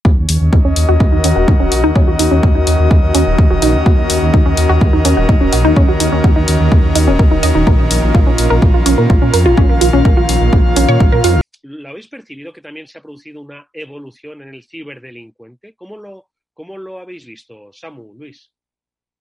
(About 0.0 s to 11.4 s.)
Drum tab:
HH |-o-o-o-o|-o-o-o-o|-o-o-o-o|-o-o-o-o|
BD |o-o-o-o-|o-o-o-o-|o-o-o-o-|o-o-o-o-|

HH |-o-o-o-o|-o-o-o-o|
BD |o-o-o-o-|o-o-o-o-|